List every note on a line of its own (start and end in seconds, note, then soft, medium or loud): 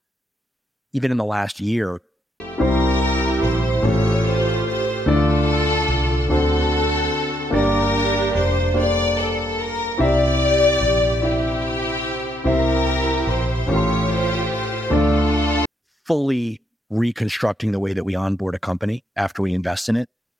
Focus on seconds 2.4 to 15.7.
2.40 2.56 F1 medium
2.40 2.61 F3 medium
2.40 2.61 A3 medium
2.40 2.58 C4 medium
2.40 2.58 E4 medium
2.40 2.58 G4 medium
2.40 2.60 G4 medium
2.40 2.62 E5 medium
2.58 3.39 C2 loud
2.58 3.79 C3 medium
2.58 3.54 G3 medium
2.58 3.55 C4 medium
2.58 3.55 E4 medium
2.58 3.55 G4 medium
2.58 3.56 C5 medium
2.63 3.81 E4 medium
2.63 3.81 G4 medium
2.63 3.40 A#4 loud
3.43 3.80 A#1 medium
3.43 3.85 C5 medium
3.82 4.62 A1 loud
3.82 5.03 A2 medium
3.82 4.78 A3 medium
3.82 4.78 C#4 medium
3.82 4.79 F4 medium
3.82 4.79 G4 medium
3.82 4.79 A4 medium
3.82 4.26 C#5 loud
3.87 5.05 F4 medium
3.87 5.04 G4 medium
4.27 4.67 C5 loud
4.68 5.05 C5 medium
5.06 5.85 D2 loud
5.06 6.26 D3 medium
5.06 6.01 A3 medium
5.06 6.02 D4 medium
5.06 6.27 D4 medium
5.06 5.13 E4 medium
5.06 6.27 F4 medium
5.06 6.02 A4 medium
5.06 6.30 A4 loud
5.06 6.03 D5 medium
5.14 6.05 F4 medium
5.88 6.26 C2 medium
6.29 7.08 D2 medium
6.29 7.49 D3 medium
6.29 7.24 C4 medium
6.29 7.50 C4 medium
6.29 7.25 D4 medium
6.29 7.25 F#4 medium
6.29 7.50 F#4 medium
6.29 7.25 A4 medium
6.29 7.50 A4 loud
6.29 7.26 C5 medium
7.51 8.31 G1 loud
7.51 8.72 G2 medium
7.51 8.47 A#3 medium
7.51 8.47 D4 medium
7.51 8.48 G4 medium
7.51 8.48 A#4 medium
7.51 8.48 D5 medium
7.55 8.74 D4 medium
7.55 8.73 G4 medium
7.55 8.32 A#4 loud
8.35 9.95 F1 medium
8.35 8.74 C5 loud
8.74 9.70 A#3 medium
8.74 9.70 D4 medium
8.74 9.71 G4 medium
8.74 8.82 A4 soft
8.74 9.71 C5 medium
8.79 9.19 D5 loud
8.79 9.74 D5 medium
9.19 9.59 A4 loud
9.61 10.00 A#4 loud
9.97 10.78 C2 medium
9.97 11.18 C3 medium
9.97 10.93 C4 medium
9.97 10.94 E4 medium
9.97 10.94 G4 medium
9.97 10.95 C5 medium
9.97 10.95 E5 medium
10.02 11.20 G4 medium
10.02 11.24 D5 loud
10.81 12.41 A#1 medium
11.22 12.17 C4 medium
11.22 12.43 C4 medium
11.22 12.17 E4 medium
11.22 12.43 E4 medium
11.22 12.18 G4 medium
11.22 12.47 G4 loud
11.22 12.18 C5 medium
11.22 12.18 E5 medium
12.44 13.24 C2 loud
12.44 13.64 C3 medium
12.44 13.40 C4 medium
12.44 13.40 E4 medium
12.44 13.66 E4 medium
12.44 13.40 G4 medium
12.44 13.29 A#4 loud
12.44 13.41 C5 medium
12.44 13.41 E5 medium
12.48 13.66 G4 medium
13.27 13.65 A#1 medium
13.27 13.70 C5 medium
13.67 14.46 A1 loud
13.67 14.88 A2 medium
13.67 14.63 C#4 medium
13.67 14.63 F4 medium
13.67 14.89 F4 medium
13.67 14.63 G4 medium
13.67 14.89 G4 medium
13.67 14.64 A4 medium
13.67 13.76 A#4 medium
13.67 14.11 C#5 medium
13.76 14.67 C6 medium
14.11 14.51 C5 loud
14.53 14.90 C5 medium
14.90 15.66 D2 loud
14.90 15.66 D3 medium
14.90 15.66 A3 medium
14.90 15.66 D4 medium
14.90 15.66 F4 medium
14.90 15.66 A4 medium
14.90 15.66 A4 loud
14.90 15.66 D5 medium